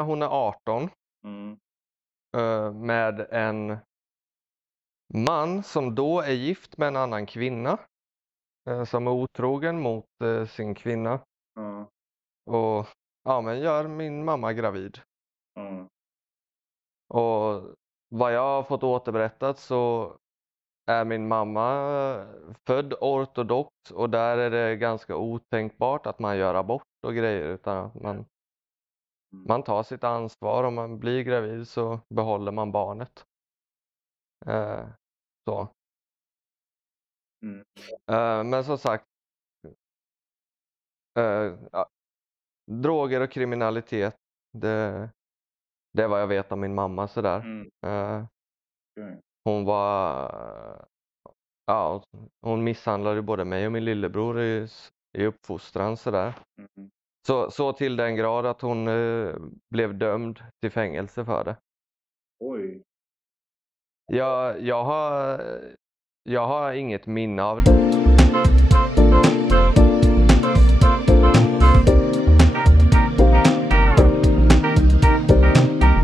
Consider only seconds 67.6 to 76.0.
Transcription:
67.60 76.03 C3 medium
67.60 76.03 A#3 medium
67.66 67.77 A#1 loud
67.66 68.34 A#3 loud
67.66 68.34 D4 medium
67.66 68.35 F4 medium
67.66 71.83 A4 medium
67.66 68.35 A4 medium
67.66 68.35 C5 loud
67.66 73.93 D5 medium
67.66 kick loud
67.66 closed hi-hat medium
67.92 closed hi-hat medium
68.06 68.26 C2 loud
68.18 snare loud
68.18 clap medium
68.18 closed hi-hat loud
68.33 68.43 F4 medium
68.33 68.43 A4 medium
68.33 68.43 C5 loud
68.45 68.65 C2 medium
68.45 kick loud
68.45 closed hi-hat medium
68.58 closed hi-hat medium
68.71 68.83 F4 medium
68.71 68.83 A4 medium
68.71 68.83 C5 medium
68.71 kick loud
68.71 closed hi-hat loud
68.97 69.18 A1 loud
68.97 69.48 A#3 medium
68.97 69.48 D4 medium
68.97 69.48 F4 medium
68.97 69.48 A4 medium
68.97 69.49 D5 medium
68.97 closed hi-hat medium
69.11 69.22 F4 medium
69.11 69.22 A4 medium
69.11 69.22 C5 loud
69.23 snare loud
69.23 clap medium
69.23 closed hi-hat medium
69.50 69.71 F1 loud
69.50 69.67 F4 medium
69.50 69.67 A4 medium
69.50 69.67 C5 loud
69.50 closed hi-hat medium
69.76 69.87 A#1 loud
69.76 70.45 A#3 medium
69.76 70.45 D4 medium
69.76 70.45 F4 medium
69.76 70.45 A4 medium
69.76 70.45 D5 medium
69.76 kick loud
69.76 closed hi-hat medium
70.03 kick medium
70.03 closed hi-hat medium
70.17 70.37 A1 medium
70.29 snare loud
70.29 clap loud
70.29 closed hi-hat medium
70.43 70.53 F4 medium
70.43 70.53 A4 medium
70.43 70.53 C5 loud
70.43 closed hi-hat medium
70.55 70.76 A#1 loud
70.55 kick medium
70.55 open hi-hat medium
70.69 closed hi-hat soft
70.81 70.94 F4 medium
70.81 70.94 A4 medium
70.81 70.94 C5 medium
70.81 kick loud
70.81 closed hi-hat medium
71.08 71.28 A#1 medium
71.08 71.59 A#3 medium
71.08 71.59 D4 medium
71.08 71.59 F4 medium
71.08 71.59 A4 medium
71.08 71.59 C5 medium
71.08 kick loud
71.08 closed hi-hat medium
71.22 71.33 F4 medium
71.22 71.33 A4 medium
71.22 71.33 C5 medium
71.34 71.45 A#2 loud
71.34 snare loud
71.34 clap medium
71.34 closed hi-hat medium
71.60 71.71 C2 loud
71.60 71.78 F4 medium
71.60 71.78 A4 medium
71.60 71.78 C5 loud
71.60 open hi-hat medium
71.75 71.84 G1 medium
71.75 kick loud
71.87 71.98 C2 loud
71.87 76.03 D#3 medium
71.87 72.55 C4 medium
71.87 72.55 D#4 medium
71.87 72.56 G4 medium
71.87 72.56 A#4 medium
71.87 72.56 D5 loud
71.87 kick loud
71.87 closed hi-hat medium
72.13 closed hi-hat medium
72.27 72.48 D#2 medium
72.39 snare loud
72.39 clap medium
72.39 closed hi-hat medium
72.54 72.64 D#4 medium
72.54 72.64 G4 medium
72.54 72.64 A#4 medium
72.66 72.86 D#2 loud
72.66 kick medium
72.66 closed hi-hat medium
72.80 closed hi-hat soft
72.92 73.04 D#4 medium
72.92 73.04 G4 medium
72.92 73.04 A#4 medium
72.92 kick loud
72.92 closed hi-hat medium
73.18 73.39 A#1 loud
73.18 73.69 C4 medium
73.18 73.70 D#4 medium
73.18 73.70 G4 medium
73.18 73.70 A#4 medium
73.18 73.70 F5 medium
73.18 closed hi-hat medium
73.33 73.43 D#4 medium
73.33 73.43 G4 medium
73.33 73.43 A#4 medium
73.45 snare loud
73.45 clap medium
73.45 closed hi-hat medium
73.71 73.91 G1 medium
73.71 74.05 D#4 medium
73.71 74.05 G4 loud
73.71 74.05 A#4 medium
73.71 closed hi-hat medium
73.97 74.08 C2 loud
73.97 74.66 C4 medium
73.97 76.03 D#4 medium
73.97 74.66 D#4 medium
73.97 74.66 G4 medium
73.97 74.66 A#4 medium
73.97 74.66 D5 medium
73.97 kick loud
73.97 closed hi-hat loud
74.24 kick medium
74.24 closed hi-hat medium
74.37 74.58 A#1 medium
74.50 snare loud
74.50 clap loud
74.50 closed hi-hat loud
74.63 74.74 D#4 medium
74.63 74.74 G4 medium
74.63 74.74 A#4 medium
74.76 74.97 C2 medium
74.76 kick medium
74.76 closed hi-hat medium
74.90 closed hi-hat soft
75.02 75.14 D#4 medium
75.02 75.14 G4 medium
75.02 75.14 A#4 medium
75.02 kick loud
75.02 closed hi-hat medium
75.29 75.49 C2 medium
75.29 75.80 C4 medium
75.29 75.80 D#4 medium
75.29 75.80 G4 medium
75.29 75.80 A#4 medium
75.29 75.80 D5 medium
75.29 kick loud
75.29 closed hi-hat medium
75.43 75.53 D#4 medium
75.43 75.53 G4 medium
75.43 75.53 A#4 medium
75.55 75.66 C3 medium
75.55 snare loud
75.55 clap medium
75.55 closed hi-hat medium
75.81 75.92 C2 medium
75.81 75.98 D#4 medium
75.81 75.98 G4 medium
75.81 75.98 A#4 medium
75.81 closed hi-hat medium
75.95 76.03 F1 loud

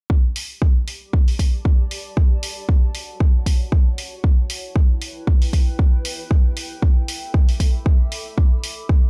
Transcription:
0.10 2.17 G4 medium
0.10 kick loud
0.28 2.90 B5 medium
0.36 open hi-hat loud
0.43 2.17 D5 medium
0.52 4.92 A5 medium
0.62 kick loud
0.88 open hi-hat loud
1.13 kick loud
1.28 open hi-hat medium
1.39 kick medium
1.39 open hi-hat loud
1.65 kick loud
1.91 open hi-hat loud
2.17 3.98 F#4 medium
2.17 kick loud
2.29 4.92 C#5 medium
2.40 3.98 F#5 medium
2.40 open hi-hat loud
2.69 kick loud
2.95 open hi-hat loud
3.20 kick loud
3.46 kick medium
3.46 open hi-hat loud
3.72 kick loud
3.98 7.14 E4 medium
3.98 open hi-hat loud
4.24 7.14 B4 medium
4.24 kick loud
4.50 open hi-hat loud
4.58 7.14 G5 medium
4.76 kick loud
5.02 open hi-hat loud
5.27 kick loud
5.42 open hi-hat medium
5.53 kick medium
5.53 open hi-hat loud
5.79 kick loud
6.05 open hi-hat loud
6.31 9.10 A4 medium
6.31 kick loud
6.54 9.10 E5 medium
6.54 open hi-hat loud
6.70 9.10 B5 medium
6.82 kick loud
7.08 9.10 D6 medium
7.08 open hi-hat loud
7.34 kick loud
7.49 open hi-hat medium
7.60 kick medium
7.60 open hi-hat loud
7.86 kick loud
8.12 open hi-hat loud
8.38 9.10 G4 medium
8.38 kick loud
8.59 9.10 D5 medium
8.64 open hi-hat loud
8.89 kick loud

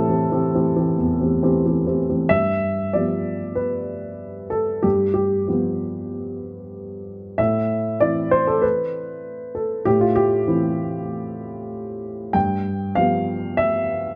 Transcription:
0.00 2.32 A2 medium
0.00 0.09 E3 soft
0.00 0.09 C4 soft
0.00 0.09 G4 medium
0.00 1.97 A4 medium
0.09 0.28 E3 soft
0.09 0.29 C4 soft
0.09 0.29 G4 soft
0.31 0.51 E3 soft
0.31 0.51 C4 medium
0.31 0.52 G4 medium
0.55 0.74 E3 soft
0.55 0.74 C4 soft
0.55 0.75 G4 medium
0.76 0.96 E3 soft
0.76 0.96 C4 soft
0.76 0.96 G4 medium
0.98 1.19 E2 medium
1.20 1.40 E3 soft
1.20 1.40 C4 soft
1.20 1.41 G4 soft
1.43 1.62 E3 medium
1.43 1.62 C4 medium
1.43 1.63 G4 medium
1.65 1.85 E3 soft
1.65 1.85 C4 soft
1.65 1.85 G4 medium
1.86 2.06 E3 soft
1.86 2.06 C4 medium
1.86 2.06 G4 soft
2.10 2.28 E3 soft
2.10 2.28 C4 soft
2.10 2.28 G4 soft
2.29 2.93 G2 medium
2.29 2.94 E5 medium
2.93 4.80 F3 soft
2.93 4.81 B3 soft
2.93 4.81 G4 soft
2.93 3.57 D5 medium
3.55 4.51 B4 medium
4.50 4.83 A4 medium
4.83 5.45 G2 medium
4.83 5.12 G4 medium
5.14 5.47 G4 medium
5.48 7.34 F3 soft
5.48 7.35 B3 soft
5.48 7.35 G4 soft
7.38 7.99 A2 medium
7.38 8.01 E5 medium
8.00 9.82 E3 soft
8.00 9.82 C4 soft
8.00 9.82 E4 soft
8.00 8.31 D5 medium
8.31 8.47 C5 medium
8.47 8.63 A4 medium
8.62 9.54 B4 medium
9.55 9.86 A4 medium
9.85 10.46 A2 medium
9.85 10.01 G4 medium
10.01 10.16 F4 medium
10.16 12.34 G4 medium
10.47 12.30 E3 soft
10.47 12.30 C4 soft
10.47 12.31 E4 soft
12.33 12.95 G2 medium
12.33 12.96 G5 medium
12.95 14.15 F3 soft
12.95 14.15 B3 soft
12.95 14.15 G4 soft
12.95 13.58 F5 medium
13.57 14.15 E5 medium

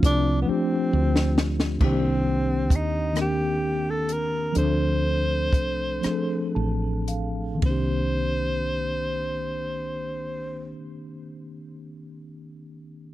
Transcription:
0.00 0.44 C2 medium
0.00 0.11 F3 medium
0.00 0.11 A3 medium
0.00 0.11 C4 medium
0.00 0.12 D4 medium
0.00 0.12 F4 medium
0.00 kick medium
0.04 0.39 D4 medium
0.04 closed hi-hat medium
0.42 1.43 F3 medium
0.42 0.51 B3 medium
0.46 1.44 A3 medium
0.46 1.44 C4 medium
0.46 1.49 C4 medium
0.46 1.45 D4 medium
0.46 1.45 G4 medium
0.46 muted fretless electric bass stroke soft
0.93 1.78 D2 medium
1.16 snare medium
1.38 snare loud
1.60 snare medium
1.79 2.71 C2 medium
1.79 2.78 D#3 medium
1.79 2.78 A#3 medium
1.79 2.78 C4 medium
1.79 2.79 D4 medium
1.79 2.80 G4 medium
1.79 kick medium
1.79 crash medium
1.84 2.77 C4 medium
2.70 4.52 D#2 medium
2.70 kick medium
2.70 closed hi-hat medium
2.75 3.18 D#4 medium
3.13 4.15 D#3 medium
3.13 4.16 A#3 soft
3.13 4.16 C4 medium
3.13 4.16 D4 medium
3.13 4.17 A#4 medium
3.13 cross-stick medium
3.13 closed hi-hat medium
3.21 3.92 G4 medium
3.90 4.14 A4 medium
4.09 4.58 A#4 medium
4.09 closed hi-hat medium
4.52 5.60 F3 medium
4.52 5.60 A3 medium
4.52 5.61 C4 medium
4.52 5.61 D4 medium
4.52 closed hi-hat medium
4.56 5.54 D2 medium
4.56 5.62 A4 medium
4.56 6.52 C5 medium
5.53 6.00 C2 medium
5.53 kick medium
5.53 closed hi-hat medium
6.01 7.16 F3 medium
6.01 7.17 A3 medium
6.01 7.17 C4 medium
6.01 7.18 D4 medium
6.01 muted fretless electric bass stroke soft
6.01 cross-stick medium
6.01 closed hi-hat medium
6.05 6.12 G#4 medium
6.12 7.22 A4 medium
6.55 7.59 A1 medium
6.55 7.04 A5 medium
7.08 7.59 F5 medium
7.08 closed hi-hat soft
7.54 10.63 D#3 medium
7.54 10.67 A#3 medium
7.62 10.72 C2 medium
7.62 10.71 C4 medium
7.62 kick medium
7.62 ride medium
7.66 10.75 D4 medium
7.66 10.75 C5 medium
7.70 10.79 G4 medium

